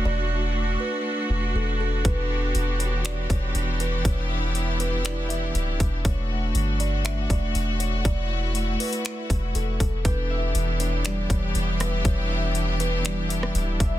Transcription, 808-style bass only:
X:1
M:4/4
L:1/8
Q:1/4=120
K:Edor
V:1 name="808-style bass" clef=bass
E,,,3 z2 E,,, E,,,2 | E,,,2 E,,,3 E,,, E,,,2 | E,,,6 D,,, E,,, | E,,,2 G,,,3 E,,, E,,,2 |
E,,,3 z2 E,,, E,,, E,,, | E,,,2 E,,,3 E,,, E,,,2 | E,,,6 D,,, E,,, |]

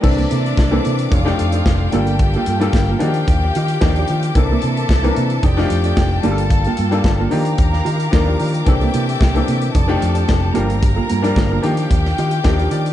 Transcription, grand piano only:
X:1
M:4/4
L:1/16
Q:1/4=111
K:Cdor
V:1 name="Grand piano"
[=E,B,CDA]3 z2 [E,B,CDA]2 z2 [F,A,D_EG]3 z2 [G,B,DFA]2- | [G,B,DFA]2 z [G,B,DFA]2 z [F,B,DE^FG]4- [=F,B,DE^FG] z [=F,B,DEG]2 z2 | [=E,B,CDA]3 z2 [E,B,CDB]2 z2 [F,A,D_EFG]3 z2 [G,B,DFGA]2- | [G,B,DFGA]2 z [G,B,DFA]2 z [F,B,DEG]4- [F,B,DEG] z [F,B,DEB]2 z2 |
[=E,B,CDA]3 z2 [E,B,CDA]2 z2 [F,A,D_EG]3 z2 [F,G,B,DG]2- | [F,G,B,DG]2 z [F,G,B,DB]2 z [F,B,DEG]4- [F,B,DEG] z [F,B,DEGg]2 d2 |]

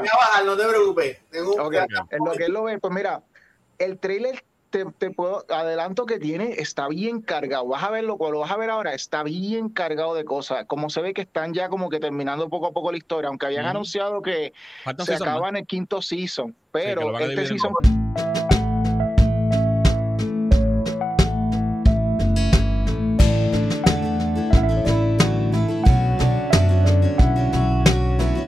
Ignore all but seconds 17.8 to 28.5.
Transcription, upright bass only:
X:1
M:4/4
L:1/16
Q:1/4=90
K:Amix
V:1 name="Upright bass" clef=bass
A,,,2 z2 A,,,4 A,,,8 | A,,,2 z2 A,,,4 A,,,2 F,,,2 G,,,2 A,,,2 | A,,,2 A,,, z E,,4 A,,,2 A,,,6 | B,,,2 B,,, z F,,4 B,,,2 B,,,6 |]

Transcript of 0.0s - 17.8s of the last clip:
voy a bajar, no te preocupes. Tengo un Ok, en lo que él lo ve, pues mira, el trailer te, te puedo adelanto que tiene, está bien cargado. Vas a verlo, lo vas a ver ahora, está bien cargado de cosas. Como se ve que están ya como que terminando poco a poco la historia, aunque habían anunciado que se season acaba en el quinto season, pero este season dos.